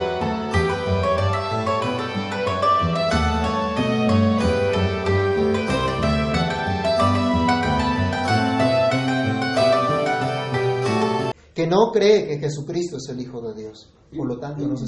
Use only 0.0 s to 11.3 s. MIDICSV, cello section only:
0, 0, Header, 1, 2, 480
1, 0, Start_track
1, 0, Tempo, 645856
1, 400, Time_signature, 4, 2, 24, 8
1, 8412, End_track
2, 0, Start_track
2, 0, Title_t, "Cello section"
2, 0, Program_c, 0, 48
2, 0, Note_on_c, 0, 42, 52
2, 141, Note_off_c, 0, 42, 0
2, 160, Note_on_c, 0, 38, 53
2, 384, Note_off_c, 0, 38, 0
2, 399, Note_on_c, 0, 40, 58
2, 624, Note_off_c, 0, 40, 0
2, 645, Note_on_c, 0, 42, 54
2, 867, Note_off_c, 0, 42, 0
2, 883, Note_on_c, 0, 43, 58
2, 1104, Note_off_c, 0, 43, 0
2, 1121, Note_on_c, 0, 45, 56
2, 1342, Note_off_c, 0, 45, 0
2, 1360, Note_on_c, 0, 47, 58
2, 1581, Note_off_c, 0, 47, 0
2, 1601, Note_on_c, 0, 43, 61
2, 1821, Note_off_c, 0, 43, 0
2, 1838, Note_on_c, 0, 42, 55
2, 2061, Note_off_c, 0, 42, 0
2, 2081, Note_on_c, 0, 40, 56
2, 2304, Note_off_c, 0, 40, 0
2, 2319, Note_on_c, 0, 39, 63
2, 2544, Note_off_c, 0, 39, 0
2, 2562, Note_on_c, 0, 43, 61
2, 2786, Note_off_c, 0, 43, 0
2, 2804, Note_on_c, 0, 47, 64
2, 3026, Note_off_c, 0, 47, 0
2, 3045, Note_on_c, 0, 43, 59
2, 3266, Note_off_c, 0, 43, 0
2, 3287, Note_on_c, 0, 40, 63
2, 3507, Note_off_c, 0, 40, 0
2, 3523, Note_on_c, 0, 42, 59
2, 3744, Note_off_c, 0, 42, 0
2, 3764, Note_on_c, 0, 43, 59
2, 3984, Note_off_c, 0, 43, 0
2, 4001, Note_on_c, 0, 38, 54
2, 4222, Note_off_c, 0, 38, 0
2, 4237, Note_on_c, 0, 36, 67
2, 4461, Note_off_c, 0, 36, 0
2, 4476, Note_on_c, 0, 38, 62
2, 4700, Note_off_c, 0, 38, 0
2, 4715, Note_on_c, 0, 40, 61
2, 4939, Note_off_c, 0, 40, 0
2, 4956, Note_on_c, 0, 42, 59
2, 5179, Note_off_c, 0, 42, 0
2, 5197, Note_on_c, 0, 43, 58
2, 5419, Note_off_c, 0, 43, 0
2, 5437, Note_on_c, 0, 40, 59
2, 5660, Note_off_c, 0, 40, 0
2, 5678, Note_on_c, 0, 38, 58
2, 5899, Note_off_c, 0, 38, 0
2, 5919, Note_on_c, 0, 42, 55
2, 6139, Note_off_c, 0, 42, 0
2, 6154, Note_on_c, 0, 45, 61
2, 6376, Note_off_c, 0, 45, 0
2, 6394, Note_on_c, 0, 47, 57
2, 6616, Note_off_c, 0, 47, 0
2, 6632, Note_on_c, 0, 48, 60
2, 6856, Note_off_c, 0, 48, 0
2, 6872, Note_on_c, 0, 45, 59
2, 7096, Note_off_c, 0, 45, 0
2, 7115, Note_on_c, 0, 47, 60
2, 7338, Note_off_c, 0, 47, 0
2, 7356, Note_on_c, 0, 50, 58
2, 7579, Note_off_c, 0, 50, 0
2, 7593, Note_on_c, 0, 48, 55
2, 7817, Note_off_c, 0, 48, 0
2, 7834, Note_on_c, 0, 47, 53
2, 8057, Note_off_c, 0, 47, 0
2, 8075, Note_on_c, 0, 45, 60
2, 8299, Note_off_c, 0, 45, 0
2, 8317, Note_on_c, 0, 48, 52
2, 8412, Note_off_c, 0, 48, 0
2, 8412, End_track
0, 0, End_of_file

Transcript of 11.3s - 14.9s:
que no cree que Jesucristo es el Hijo de Dios, por lo tanto no se